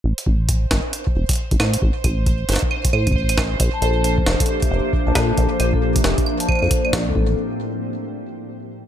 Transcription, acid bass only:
X:1
M:4/4
L:1/16
Q:"Swing 16ths" 1/4=135
K:Aphr
V:1 name="Acid bass" clef=bass
A,,, z A,,,4 G,,, z3 E,,, z2 A,,, A,, z | A,,, z A,,,4 G,,, z3 A,, A,,,4- A,,, | B,,, z B,,,4 F,,, z3 F,,, z2 B,,, B,, z | B,,, z B,,,4 F,,, z4 F,, z2 B,,, D,, |
A,,,2 z12 z2 |]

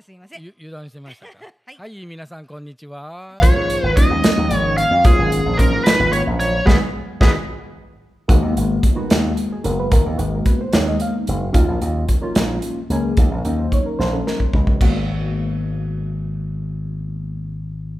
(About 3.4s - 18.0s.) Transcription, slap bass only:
X:1
M:6/8
L:1/16
Q:3/8=74
K:G#dor
V:1 name="Slap bass" clef=bass
z G,,2 G,,, z D,, z D,, G,,,3 E,, | z G,,,2 A,,,2 G,, z G,,,2 A,,,3 | G,,, z3 G,,, z6 z | G,,, D,, G,,,2 z2 D,,2 z2 F,,,2 |
G,,, D,, G,,,2 z2 D,,2 z2 F,,,2 | D,, A,,, D,,2 z2 A,,,2 z2 C,,2 | D,, A,,, D,,2 z2 A,,,2 z2 C,,2 | G,,,12- |
G,,,12 |]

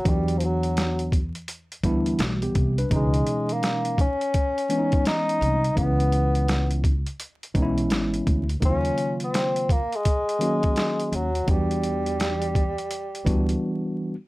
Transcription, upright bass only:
X:1
M:4/4
L:1/16
Q:"Swing 16ths" 1/4=84
K:C#dor
V:1 name="Upright bass" clef=bass
E,,6- E,, z3 =D,,2 B,,,2 ^B,,,2 | C,,2 z12 ^B,,,2 | C,,6- C,, z3 B,,,2 G,,,2 =D,,2 | D,,2 z12 D,,2 |
E,,6- E,, z3 =D,,2 z4 |]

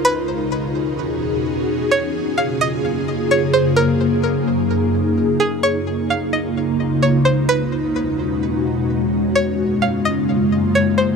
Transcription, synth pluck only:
X:1
M:4/4
L:1/8
Q:1/4=129
K:Gblyd
V:1 name="Synth pluck"
=B2 z6 | d2 f e3 d c | B2 z4 z A | d2 f e3 d c |
=B2 z6 | d2 f e3 d c |]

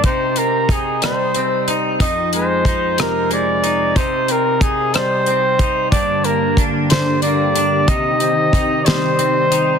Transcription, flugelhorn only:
X:1
M:6/8
L:1/8
Q:3/8=61
K:Cm
V:1 name="Flugelhorn"
c B A c2 z | e c2 B d2 | c B A c3 | d B z c d2 |
e3 c3 |]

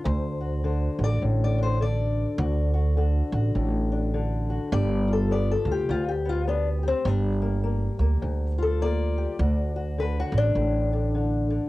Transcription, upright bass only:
X:1
M:4/4
L:1/8
Q:"Swing" 1/4=103
K:Dmix
V:1 name="Upright bass" clef=bass
D,,3 A,,, A,,,4 | D,,3 A,,, A,,,4 | G,,,3 D,, D,,4 | G,,,3 D,, D,,4 |
D,,3 A,,, A,,,4 |]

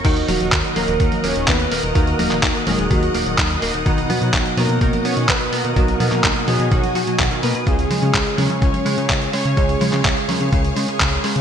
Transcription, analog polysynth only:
X:1
M:4/4
L:1/8
Q:1/4=126
K:Ebm
V:1 name="Analog polysynth"
[E,E] [G,G]2 [B,B] [B,B] [Dd] [Cc] [B,B]- | [B,B]3 [A,A] [G,G]3 z | [^D,^D] [^F,^F]2 [B,B] [B,B] [_Dd] [=B,=B] [_B,_B]- | [B,B]3 [A,A] [^F,^F]3 [B,B] |
[A,A]3 [Dd]4 [Dd]- | [Dd]2 z6 |]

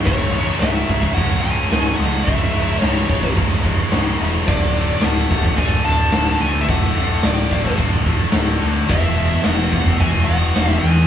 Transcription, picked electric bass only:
X:1
M:4/4
L:1/8
Q:1/4=109
K:C#phr
V:1 name="Picked electric bass" clef=bass
C,,,2 C,,, C,,, C,,, C,,, C,,, C,, | C,,, C,,, C,,, C,,, C,,,2 C,,, E,,, | D,,,2 D,,, D,,, D,,, D,,, D,,, D,, | D,,, D,,, D,,, D,,, D,,,2 D,,, D,, |
E,,,2 E,,, E,,, E,,, E,,, E,,, E,, |]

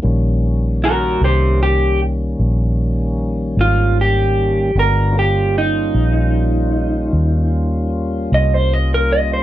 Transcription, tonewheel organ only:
X:1
M:12/8
L:1/8
Q:3/8=51
K:Ebmix
V:1 name="Tonewheel organ"
[E,G,B,D]12 | [A,_C=D_G] [=G,B,_DF]8- [G,B,DF]3 |]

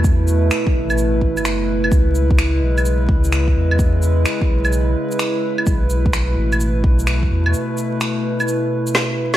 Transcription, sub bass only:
X:1
M:4/4
L:1/16
Q:"Swing 16ths" 1/4=128
K:Bmix
V:1 name="Sub bass" clef=bass
E,,4 z2 A,,,4- A,,, F,,,4- F,,, | C,,6 B,,,4 C,,4 E,,2- | E,,4 z2 B,,,4 z6 | B,,,6 A,,,4 B,,,4 E,,2 |
z16 |]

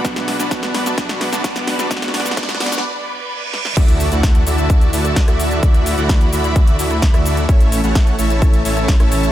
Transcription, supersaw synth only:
X:1
M:4/4
L:1/16
Q:1/4=129
K:D
V:1 name="Supersaw synth"
[B,DFdf]3 [B,DFda] [B,DFdf]3 [B,DFda] [B,DFdf]3 [B,DFda] [B,D]3 [B,DFda] | [B,DFf]2 [B,DFdf]2 [B,DFdf]2 [B,DFdf]2 z8 | [A,EFde]3 [A,EFdf]3 [A,EFde]4 [A,EFde]2 z [A,EFde]3 | z3 [A,EFdf]3 [A,EFde]4 [A,EFde]2 z [A,EFde]3 |
[A,CEc]3 [A,CEcf]3 [A,CEce]4 [A,CEce]2 z [A,CEce]3 |]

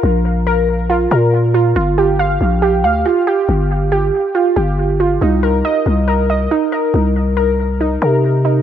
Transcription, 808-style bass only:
X:1
M:4/4
L:1/8
Q:1/4=139
K:Cm
V:1 name="808-style bass" clef=bass
B,,,4- B,,, B,,3 | G,,,3 B,,,2 D,, z2 | G,,,3 z2 G,,,3 | C,,2 z C,,3 z2 |
C,,4- C,, C,3 |]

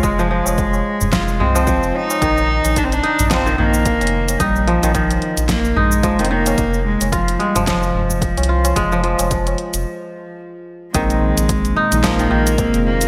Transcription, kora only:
X:1
M:4/4
L:1/16
Q:"Swing 16ths" 1/4=110
K:Bbdor
V:1 name="Kora" clef=bass
A, F, F,4 z2 F2 A, F, F,4 | E,4 z2 E2 F, E, E,4 z2 | E2 F, E, E,4 z2 E2 F, E, E,2 | z4 F2 A, F, F,4 z2 F2 |
A, F, F,4 z8 z2 | E,4 z2 E2 F, E, E,4 z2 |]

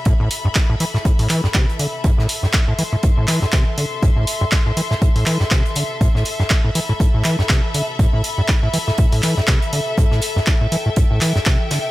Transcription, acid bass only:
X:1
M:4/4
L:1/16
Q:"Swing 16ths" 1/4=121
K:Am
V:1 name="Acid bass" clef=bass
A,, A,, z G,, z A,, E, A,, A,, A,, E, G,, C, z D, z | A,, A,, z G,, z A,, E, A,, A,, A,, E, G,, C, z D, z | A,, A,, z G,, z A,, E, A,, A,, A,, E, G,, C, z D, z | A,, A,, z G,, z A,, E, A,, A,, A,, E, G,, C, z D, z |
A,, A,, z G,, z A,, E, A,, A,, A,, E, G,, C, z D, z | A,, A,, z G,, z A,, E, A,, A,, A,, E, G,, C, z D, z |]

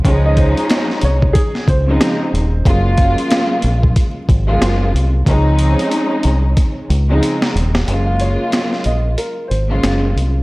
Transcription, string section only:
X:1
M:4/4
L:1/16
Q:"Swing 16ths" 1/4=92
K:Gblyd
V:1 name="String section" clef=bass
[F,A,DE]8- [F,A,DE]2 z [D,F,A,CE]4 z | [D,G,A,B,F]8- [D,G,A,B,F]2 z [D,G,A,B,F]4 z | [F,A,CDE]8- [F,A,CDE]2 z [D,F,A,CE]4 z | [D,G,A,B,F]8- [D,G,A,B,F]2 z [D,G,A,B,F]4 z |]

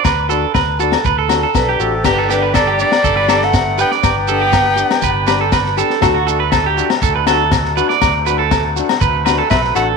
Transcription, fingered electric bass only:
X:1
M:4/4
L:1/8
Q:1/4=121
K:G
V:1 name="Fingered electric bass" clef=bass
D,,2 D,,2 D,,2 B,,, A,,, | G,,,4 G,,,4 | G,,,4 G,,,4 | D,,4 D,,4 |
D,,4 D,,2 B,,, A,,, |]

